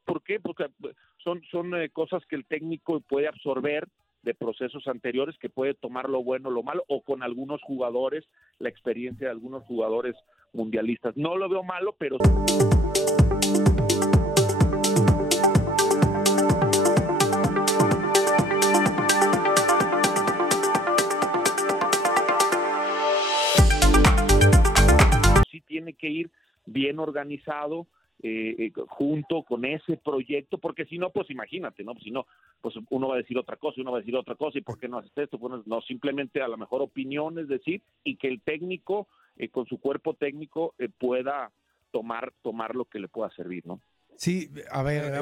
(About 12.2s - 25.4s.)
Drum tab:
CC |----------------|----------------|----------------|----------------|
HH |--o---o---o---o-|--o---o---o---o-|--o---o---o---o-|--o---o---o---o-|
SH |x-xxx-xxx-xxx-xx|x-xxx-xxx-xxx-xx|x-xxx-xxx-xxx-xx|x-xxx-xxx-xxx-xx|
CP |----------------|----------------|----------------|----------------|
SD |----------------|----------------|----------------|----------------|
T2 |---o----o----o--|--o----o----o---|o----o----o----o|----o----o----o-|
BD |o---o---o---o---|o---o---o---o---|o---o---o---o---|o---o---o---o---|

CC |----------------|----------------|x---------------|
HH |--o---o---o---o-|--o---o---------|--o---o---o---o-|
SH |x-xxx-xxx-xxx-xx|x-xxx-xx--------|xxxxxxxxxxxxxxxx|
CP |----------------|----------------|----x-----x-x---|
SD |----------------|----------------|r--r--r--r--r--r|
T2 |---o----o----o--|--o----o--------|-------------o-o|
BD |o-o-o-o-o-o-o-o-|oooooooo--------|o---o---o---o---|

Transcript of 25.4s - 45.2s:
sí tiene que ir bien organizado, eh, eh, junto con ese proyecto, porque si no, pues imagínate, ¿no? Si no, pues uno va a decir otra cosa, uno va a decir otra cosa, ¿y por qué no haces esto? Bueno, no, simplemente a lo mejor opiniones, decir, y que el técnico, eh, con su cuerpo técnico, eh, pueda tomar, tomar lo que le pueda servir, ¿no? Sí, a ver, A